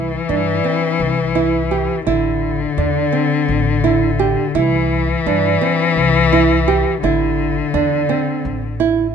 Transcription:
Already playing: upright bass C2, cello E3, nylon-string guitar E4
0.29 upright bass G2, nylon-string guitar D4
0.64 nylon-string guitar C4
1.00 upright bass C2
1.35 nylon-string guitar E4
1.71 nylon-string guitar G4
2.06 upright bass A1, cello D3, nylon-string guitar E4
2.77 upright bass E2, nylon-string guitar D4
3.12 nylon-string guitar C4
3.48 upright bass A1
3.84 nylon-string guitar E4
4.19 nylon-string guitar G4
4.55 upright bass C2, cello E3, nylon-string guitar E4
5.26 upright bass G2, nylon-string guitar D4
5.61 nylon-string guitar C4
5.96 upright bass C2
6.33 nylon-string guitar E4
6.68 nylon-string guitar G4
7.02 upright bass A1, cello D3, nylon-string guitar E4
7.74 upright bass E2, nylon-string guitar D4
8.09 nylon-string guitar C4
8.45 upright bass A1
8.80 nylon-string guitar E4

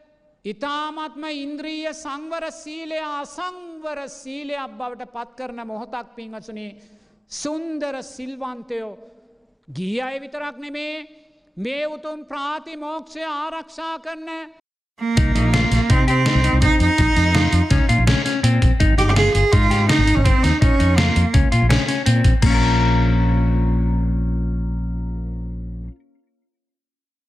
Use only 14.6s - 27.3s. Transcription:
15.00 cello A#3
15.17 fretless electric bass C2, clean electric guitar D#4, kick, closed hi-hat
15.35 fretless electric bass A#1, clean electric guitar D#4, closed hi-hat
15.53 clean electric guitar F4, snare, closed hi-hat
15.71 fretless electric bass A#1, snare, closed hi-hat
15.90 fretless electric bass C3, cello C4, clean electric guitar D#4, kick, closed hi-hat
16.07 cello C4, clean electric guitar G4, closed hi-hat
16.26 clean electric guitar D#4, snare, closed hi-hat
16.35 fretless electric bass C2
16.44 clean electric guitar D#4, closed hi-hat
16.53 fretless electric bass C2
16.62 clean electric guitar C4, cello D#4, kick, snare, closed hi-hat
16.80 fretless electric bass F2, cello D#4, closed hi-hat
16.98 fretless electric bass A#1, clean electric guitar D#4, kick, closed hi-hat
17.16 fretless electric bass F2, clean electric guitar D#4, snare, closed hi-hat
17.34 clean electric guitar F4, snare, closed hi-hat
17.52 fretless electric bass F2, closed hi-hat
17.70 fretless electric bass C#2, clean electric guitar C#4, kick, snare, closed hi-hat
17.89 fretless electric bass A#2, clean electric guitar F4, closed hi-hat
17.98 fretless electric bass A#1
18.07 clean electric guitar C#4, snare, closed hi-hat
18.25 clean electric guitar C#4, snare, closed hi-hat
18.43 fretless electric bass A#2, clean electric guitar C4, closed hi-hat
18.62 fretless electric bass A#1, kick, closed hi-hat
18.80 fretless electric bass G#1, clean electric guitar D#4, kick, closed hi-hat
18.97 fretless electric bass G1, clean electric guitar D#4, cello G4, closed hi-hat
19.06 cello G4
19.16 clean electric guitar F4, cello G#4, snare, closed hi-hat
19.34 fretless electric bass G1, cello G#4, closed hi-hat
19.52 fretless electric bass G#2, clean electric guitar D#4, cello F4, kick, closed hi-hat
19.70 clean electric guitar G4, snare, closed hi-hat
19.89 clean electric guitar D#4, cello D#4, snare, closed hi-hat
19.98 fretless electric bass G#1
20.06 clean electric guitar D#4, closed hi-hat
20.15 fretless electric bass G#1, cello C#4
20.24 cello C4, clean electric guitar C4, kick, closed hi-hat
20.43 fretless electric bass D#2, cello D#4, snare, closed hi-hat
20.61 fretless electric bass A#1, cello C#4, clean electric guitar D#4, kick, closed hi-hat
20.79 fretless electric bass F2, clean electric guitar D#4, closed hi-hat
20.97 cello A#3, clean electric guitar F4, snare, closed hi-hat
21.16 fretless electric bass F2, closed hi-hat
21.34 fretless electric bass C#2, clean electric guitar C#4, kick, closed hi-hat
21.52 fretless electric bass A#2, clean electric guitar F4, closed hi-hat
21.62 fretless electric bass A#1
21.69 clean electric guitar C#4, snare, closed hi-hat
21.88 clean electric guitar C#4, snare, closed hi-hat
22.06 fretless electric bass A#2, clean electric guitar C4, closed hi-hat
22.24 fretless electric bass A#1, kick, closed hi-hat
22.42 fretless electric bass A#1, clean electric guitar A#3, kick, crash
22.46 clean electric guitar C#4 F4
22.54 clean electric guitar A#4

